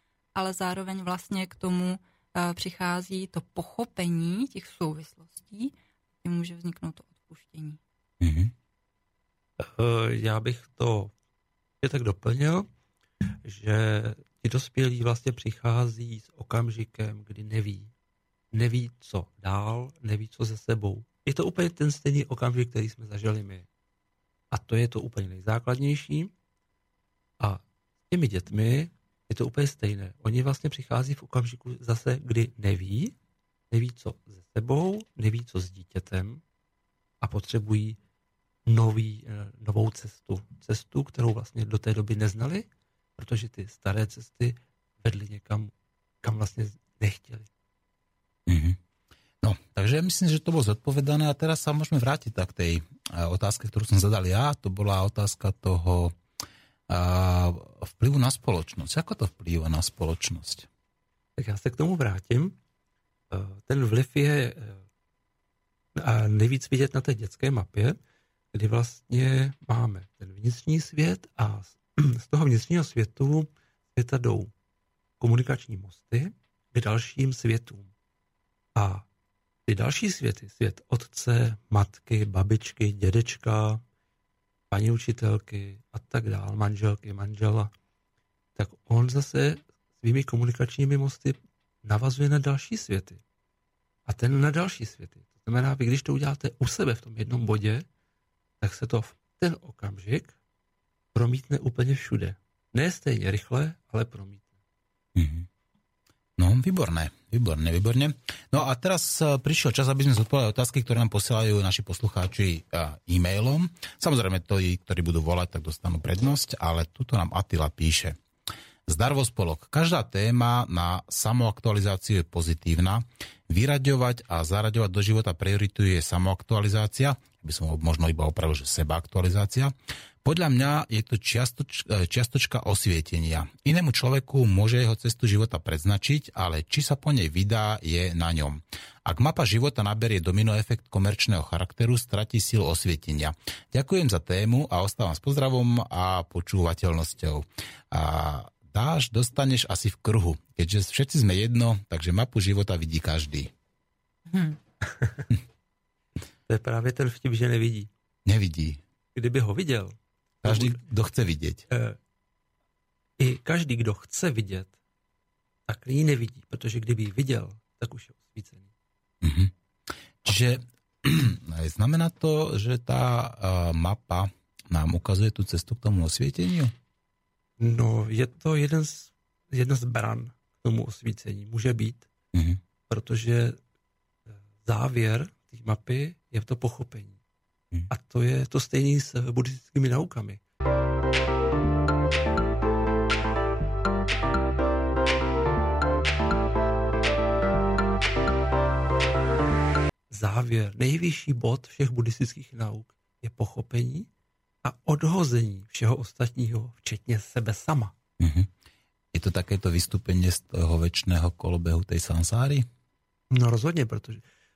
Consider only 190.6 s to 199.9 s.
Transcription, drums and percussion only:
191.15 clap loud
191.88 high woodblock medium
192.13 clap loud
192.37 high woodblock medium
193.11 clap loud
193.11 high woodblock medium
193.85 high woodblock medium
194.10 clap loud
194.34 high woodblock medium
195.08 clap loud
195.82 high woodblock medium
196.07 clap loud
196.31 high woodblock medium
197.05 clap loud
197.78 high woodblock medium
198.03 clap loud
198.28 high woodblock medium
199.02 clap loud
199.75 high woodblock medium

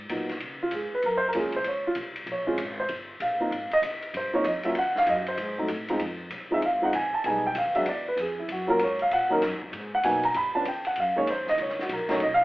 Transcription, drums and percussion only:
0.09 hi-hat pedal medium
0.09 ride medium
0.29 snare soft
0.29 ride soft
0.40 ride medium
0.71 hi-hat pedal medium
0.71 ride medium
1.02 ride medium
1.33 hi-hat pedal medium
1.33 ride medium
1.52 ride soft
1.64 ride medium
1.95 hi-hat pedal soft
1.95 ride medium
2.16 ride soft
2.27 ride medium
2.58 hi-hat pedal soft
2.58 ride medium
2.89 ride medium
3.20 hi-hat pedal soft
3.20 ride medium
3.52 ride medium
3.71 ride soft
3.83 hi-hat pedal medium
3.83 ride medium
4.02 ride soft
4.14 ride medium
4.44 hi-hat pedal medium
4.44 ride medium
4.63 ride medium
4.75 ride medium
4.96 snare soft
5.07 hi-hat pedal medium
5.07 ride medium
5.26 ride soft
5.37 ride medium
5.68 hi-hat pedal soft
5.68 ride medium
5.88 ride soft
5.99 ride medium
6.30 hi-hat pedal medium
6.30 ride medium
6.62 ride medium
6.93 hi-hat pedal soft
6.93 ride medium
7.24 ride medium
7.55 hi-hat pedal medium
7.55 ride medium
7.75 ride soft
7.86 ride medium
8.17 hi-hat pedal medium
8.17 ride medium
8.49 ride medium
8.79 hi-hat pedal soft
8.79 ride medium
8.99 ride soft
9.11 ride medium
9.42 snare soft
9.42 hi-hat pedal medium
9.42 ride medium
9.62 kick medium
9.73 ride medium
10.03 hi-hat pedal medium
10.03 ride medium
10.23 ride soft
10.34 ride medium
10.65 hi-hat pedal soft
10.65 ride medium
10.85 ride soft
10.96 ride medium
11.27 hi-hat pedal medium
11.27 ride medium
11.47 snare soft
11.58 ride medium
11.69 snare soft
11.79 snare soft
11.89 hi-hat pedal soft
11.89 ride medium
12.09 snare medium
12.09 ride soft
12.20 ride medium

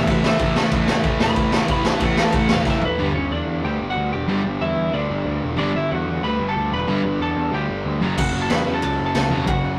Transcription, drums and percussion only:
0.07 kick loud
0.07 crash medium
0.24 snare loud
0.39 kick loud
0.39 crash medium
0.56 snare loud
0.71 kick loud
0.71 crash medium
0.88 snare loud
1.04 kick loud
1.04 crash medium
1.20 snare loud
1.36 kick loud
1.36 crash medium
1.52 snare loud
1.68 kick loud
1.68 crash medium
1.85 snare loud
2.00 kick loud
2.00 crash medium
2.17 snare loud
2.32 kick loud
2.32 crash medium
2.49 snare loud
2.65 kick loud
2.65 snare medium
2.81 floor tom loud
8.18 kick loud
8.18 crash loud
8.50 snare loud
8.50 ride medium
8.82 ride medium
9.15 snare loud
9.15 ride medium
9.47 kick loud
9.47 ride medium

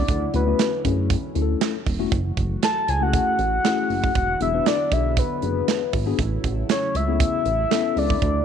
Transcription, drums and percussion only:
0.08 kick loud
0.08 closed hi-hat medium
0.34 closed hi-hat medium
0.59 snare loud
0.59 clap medium
0.59 closed hi-hat loud
0.85 kick medium
0.85 closed hi-hat medium
1.10 kick loud
1.10 closed hi-hat loud
1.35 closed hi-hat medium
1.61 snare loud
1.61 clap medium
1.61 closed hi-hat medium
1.87 kick medium
1.87 open hi-hat medium
2.12 kick loud
2.12 closed hi-hat medium
2.37 kick medium
2.37 closed hi-hat medium
2.63 snare loud
2.63 clap medium
2.63 closed hi-hat loud
2.88 closed hi-hat medium
3.13 kick loud
3.13 closed hi-hat loud
3.39 closed hi-hat medium
3.65 snare loud
3.65 clap medium
3.65 closed hi-hat medium
3.90 open hi-hat medium
4.04 kick medium
4.15 kick loud
4.15 closed hi-hat medium
4.41 closed hi-hat medium
4.66 snare loud
4.66 clap medium
4.66 closed hi-hat medium
4.92 kick loud
4.92 closed hi-hat medium
5.17 kick loud
5.17 closed hi-hat loud
5.42 closed hi-hat medium
5.68 snare loud
5.68 clap medium
5.68 closed hi-hat medium
5.93 kick medium
5.93 open hi-hat medium
6.19 kick loud
6.19 closed hi-hat medium
6.44 kick medium
6.44 closed hi-hat medium
6.69 snare loud
6.69 clap medium
6.69 closed hi-hat loud
6.95 closed hi-hat medium
7.20 kick loud
7.20 closed hi-hat loud
7.45 closed hi-hat medium
7.71 snare loud
7.71 clap medium
7.71 closed hi-hat medium
7.97 open hi-hat medium
8.10 kick medium
8.22 kick loud
8.22 closed hi-hat medium

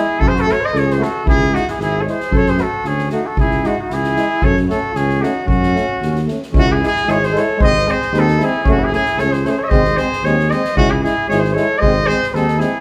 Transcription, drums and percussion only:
0.21 kick medium
0.36 snare soft
0.48 snare soft
0.75 snare soft
0.90 snare soft
1.02 snare soft
1.27 kick loud
1.55 snare soft
1.67 snare soft
1.80 snare soft
2.07 snare soft
2.20 snare soft
2.32 kick medium
2.46 snare soft
2.57 snare soft
2.84 snare soft
2.98 snare soft
3.09 snare soft
3.37 kick medium
3.51 snare soft
3.63 snare soft
3.90 snare soft
4.04 snare soft
4.16 snare soft
4.42 kick medium
4.56 snare soft
4.69 snare soft
4.95 snare soft
5.09 snare soft
5.23 snare soft
5.48 kick medium
5.63 snare soft
5.76 snare soft
6.02 snare soft
6.15 snare soft
6.28 snare soft
6.42 snare soft
6.54 kick loud
6.83 snare soft
6.96 snare soft
7.08 snare soft
7.22 snare soft
7.35 snare soft
7.61 kick loud
7.88 snare soft
8.01 snare soft
8.14 snare soft
8.27 snare soft
8.39 snare soft
8.66 kick medium
8.92 snare soft
9.05 snare soft
9.18 snare soft
9.32 snare soft
9.45 snare soft
9.71 kick medium
9.84 snare soft
9.97 snare soft
10.12 snare soft
10.24 snare soft
10.39 snare soft
10.51 snare soft
10.64 snare soft
10.77 kick medium
11.04 snare soft
11.30 snare soft
11.44 snare soft
11.56 snare soft
11.82 kick medium
12.09 snare soft
12.22 snare soft
12.35 snare soft
12.48 snare soft
12.60 snare soft

